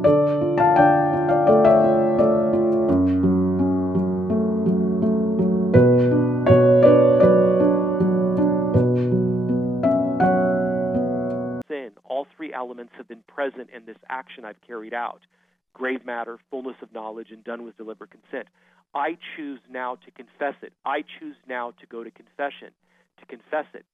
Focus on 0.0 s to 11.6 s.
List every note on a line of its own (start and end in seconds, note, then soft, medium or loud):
0.04 0.76 D3 medium
0.04 0.56 A4 medium
0.04 0.60 D5 medium
0.41 1.12 F4 soft
0.58 0.76 F5 medium
0.58 0.76 A5 medium
0.76 2.14 D3 medium
0.76 1.27 D5 medium
0.76 1.26 G5 medium
1.13 1.82 F4 soft
1.29 1.45 D5 medium
1.29 1.47 F5 medium
1.47 2.17 A3 medium
1.47 1.65 A4 medium
1.47 1.65 D5 medium
1.65 2.14 C#5 medium
1.65 2.19 E5 medium
1.84 2.52 F4 medium
2.19 2.86 A3 medium
2.19 2.67 A4 medium
2.19 2.67 D5 medium
2.53 2.87 F4 medium
2.88 5.71 F#2 medium
3.23 3.93 F#3 medium
3.59 4.98 C#4 medium
3.95 4.64 F#3 medium
4.30 5.01 A3 medium
4.66 5.37 F#3 medium
5.02 5.73 A3 medium
5.39 5.74 F#3 medium
5.74 6.48 B2 medium
5.74 6.44 F#4 medium
5.74 6.49 B4 medium
6.11 6.84 D4 medium
6.46 7.96 B2 medium
6.46 6.82 F#4 medium
6.46 6.85 C#5 medium
6.83 7.58 D4 medium
6.83 7.19 B4 medium
6.83 7.19 D5 medium
7.20 7.99 F#3 medium
7.20 8.34 B4 medium
7.20 8.33 D5 medium
7.60 8.36 D4 medium
8.00 8.73 F#3 medium
8.38 8.74 D4 medium
8.74 11.62 B2 medium
8.74 10.18 F#4 soft
8.74 9.88 B4 medium
9.12 10.19 F#3 soft
9.49 10.91 B3 soft
9.83 11.26 C#4 soft
9.83 10.22 E5 medium
10.20 11.62 F#3 soft
10.20 11.62 C#5 medium
10.20 11.26 F#5 medium
10.94 11.62 B3 soft